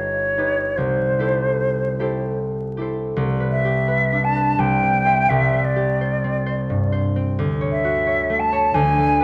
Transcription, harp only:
0.00 0.80 G1 medium
0.00 0.36 D#4 soft
0.00 0.37 G4 soft
0.00 0.37 B4 soft
0.00 0.38 D#5 soft
0.00 0.81 F5 soft
0.38 0.81 D#4 soft
0.38 1.19 G4 soft
0.38 0.82 B4 soft
0.38 0.82 D#5 soft
0.77 3.15 C2 soft
1.19 1.98 E4 soft
1.19 1.98 G4 soft
1.19 1.99 A4 soft
1.19 1.99 C5 soft
1.99 2.77 E4 soft
1.99 2.77 G4 soft
1.99 2.78 A4 soft
1.99 2.78 C5 soft
2.77 6.68 E4 soft
2.77 3.64 G4 soft
2.77 3.20 A4 soft
2.81 5.04 C5 soft
3.16 4.57 C2 medium
3.40 3.87 B4 soft
3.65 5.75 G4 soft
3.88 4.35 B4 soft
4.12 4.63 D4 soft
4.36 4.63 B4 soft
4.58 5.29 C2 medium
4.83 6.23 C4 soft
5.05 5.52 C5 soft
5.05 8.77 E5 soft
5.30 7.41 C2 medium
5.53 6.00 C5 soft
5.76 7.40 G4 soft
6.01 6.45 C5 soft
6.24 7.15 C4 soft
6.46 6.91 C5 soft
6.70 7.41 G2 soft
6.92 7.41 C5 soft
7.16 7.41 C4 soft
7.39 8.73 D2 medium
7.61 8.05 C#5 soft
7.84 9.23 F#4 soft
8.07 8.51 C#5 soft
8.30 8.97 A3 soft
8.53 8.77 C#5 soft
8.74 9.23 D2 medium
8.98 9.23 A3 soft
9.20 9.23 B4 soft

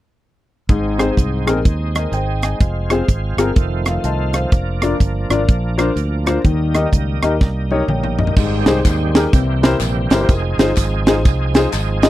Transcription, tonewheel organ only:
0.69 3.54 G#3 medium
0.69 2.59 C4 medium
0.69 2.59 D#4 medium
2.61 4.51 C4 medium
2.61 3.55 F4 medium
3.55 4.51 D#3 medium
3.55 6.42 F3 medium
3.55 4.51 A3 medium
3.55 4.51 F4 medium
4.52 8.33 A#3 medium
4.52 6.43 D4 medium
6.45 8.35 G3 medium
6.45 8.35 D#4 medium
8.38 9.32 D#3 medium
8.38 10.28 G3 medium
8.38 9.32 G#3 medium
8.38 12.10 C4 medium
8.38 10.28 G4 medium
9.34 10.29 E3 medium
9.34 10.29 A#3 medium
10.30 12.10 F3 medium
10.30 12.10 G#3 medium
10.30 12.10 D#4 medium
10.30 12.10 G#4 medium

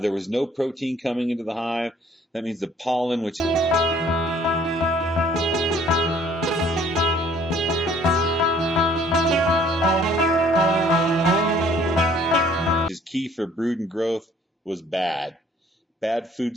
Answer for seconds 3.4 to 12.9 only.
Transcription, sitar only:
3.40 3.55 E4 medium
3.55 3.73 F#4 medium
3.73 4.23 G#4 medium
3.90 4.07 E4 soft
4.26 4.43 E4 soft
4.44 4.61 E4 soft
4.64 4.80 E4 soft
4.81 4.97 E4 soft
5.00 5.16 E4 soft
5.17 5.34 E4 soft
5.36 5.53 G#4 loud
5.54 5.71 G#4 medium
5.71 5.90 F#4 medium
5.90 6.06 G#4 medium
6.08 6.24 E4 soft
6.42 6.47 G#4 loud
6.47 6.58 G#4 medium
6.47 6.51 B4 medium
6.59 6.78 G#4 medium
6.76 6.95 F#4 medium
6.95 7.13 G#4 medium
7.15 7.32 E4 soft
7.34 7.50 E4 soft
7.52 7.68 G#4 medium
7.69 7.87 G#4 medium
7.87 8.05 F#4 medium
8.05 8.21 E4 soft
8.05 8.55 G#4 medium
8.23 8.39 E4 soft
8.42 8.57 E4 soft
8.59 8.75 E4 soft
8.76 8.93 E4 soft
8.95 9.11 E4 soft
9.14 9.24 E4 loud
9.25 9.30 E4 medium
9.31 9.85 C#4 loud
9.48 9.64 E4 soft
9.66 9.82 E4 soft
9.83 10.01 F#3 medium
10.02 10.20 G#3 medium
10.19 10.35 E4 medium
10.38 10.54 E4 soft
10.55 10.90 F#3 medium
10.73 10.89 E4 soft
10.90 11.25 E3 medium
11.08 11.24 E4 soft
11.25 11.60 G#3 loud
11.44 11.60 E4 soft
11.61 11.97 G#3 medium
11.79 11.95 E4 soft
11.97 12.33 B3 loud
12.15 12.30 E4 soft
12.34 12.82 C#4 loud
12.51 12.67 E4 soft

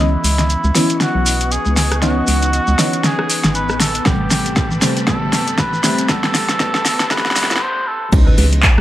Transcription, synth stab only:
0.00 0.73 E3 medium
0.00 0.73 B3 medium
0.00 0.73 C#4 medium
0.00 0.73 D#5 loud
0.75 2.00 E3 medium
0.75 2.00 B3 medium
0.75 2.00 C#4 medium
0.75 2.00 E4 loud
2.02 2.76 E3 medium
2.02 2.76 B3 medium
2.02 2.76 C#4 medium
2.02 2.76 D#4 loud
2.79 3.79 E3 medium
2.79 3.79 B3 medium
2.79 3.79 C#4 medium
2.79 3.79 D#4 medium
4.06 4.79 C3 medium
4.06 4.79 G3 medium
4.06 4.79 A3 medium
4.06 4.79 B3 medium
4.82 5.06 C3 medium
4.82 5.06 G3 medium
4.82 5.06 A3 medium
4.82 5.06 C4 medium
5.07 5.81 C3 medium
5.07 5.81 G3 medium
5.07 5.81 A3 medium
5.07 5.81 B3 loud
5.84 6.07 C3 medium
5.84 6.07 G3 medium
5.84 6.07 A3 medium
5.84 6.07 C4 medium
6.09 6.58 C3 medium
6.09 6.58 G3 medium
6.09 6.58 A3 medium
6.09 6.58 B3 loud
6.60 7.09 C3 medium
6.60 7.09 G3 medium
6.60 7.09 A3 medium
6.60 7.09 B3 loud
7.11 7.35 C3 medium
7.11 7.35 G3 medium
7.11 7.35 A3 medium
7.11 7.35 B3 loud
7.36 7.60 C3 loud
7.36 7.60 G3 medium
7.36 7.60 A3 medium
7.36 7.60 B3 loud
8.12 8.81 E3 medium
8.12 8.81 B3 medium
8.12 8.81 C#4 medium
8.12 8.81 D#4 loud

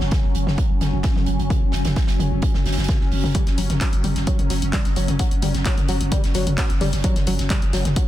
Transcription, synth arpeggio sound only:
3.35 3.46 G3 medium
3.58 3.69 F#3 medium
3.81 3.88 F#3 medium
4.04 4.15 G3 medium
4.27 4.38 F#3 medium
4.50 4.57 F#3 medium
4.73 4.84 G3 medium
4.96 5.07 F#3 medium
5.19 5.27 F#3 medium
5.42 5.53 G3 medium
5.66 5.76 F#3 medium
5.89 5.96 F#3 medium
6.12 6.23 G3 medium
6.35 6.46 F#3 medium
6.58 6.65 F#3 medium
6.81 6.92 G3 medium
7.04 7.15 F#3 medium
7.27 7.34 F#3 medium
7.50 7.61 G3 medium
7.73 7.84 F#3 medium
7.96 8.04 F#3 medium

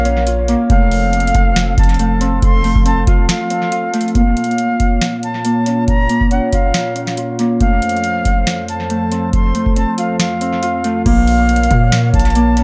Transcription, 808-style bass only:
0.00 0.56 A#1 loud
0.70 1.32 F1 loud
1.35 1.76 F1 loud
1.78 2.40 F1 loud
2.42 2.74 F1 loud
2.75 3.06 F1 loud
3.07 3.28 F1 loud
11.06 11.68 A#1 loud
11.71 12.12 A#2 loud
12.14 12.63 A#1 loud

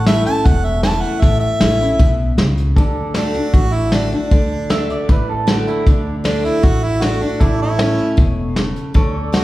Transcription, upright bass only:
0.00 0.23 A1 loud
0.46 1.01 E1 medium
1.23 1.50 A1 medium
1.61 1.94 A1 medium
1.99 2.32 B1 medium
2.38 2.71 C#2 medium
2.76 3.32 D2 medium
3.54 4.09 A1 medium
4.31 4.87 D2 medium
5.09 5.64 A1 medium
5.86 6.42 D2 medium
6.64 7.19 A1 medium
7.41 7.96 A1 medium
8.18 8.73 E1 medium
8.94 9.43 D2 medium

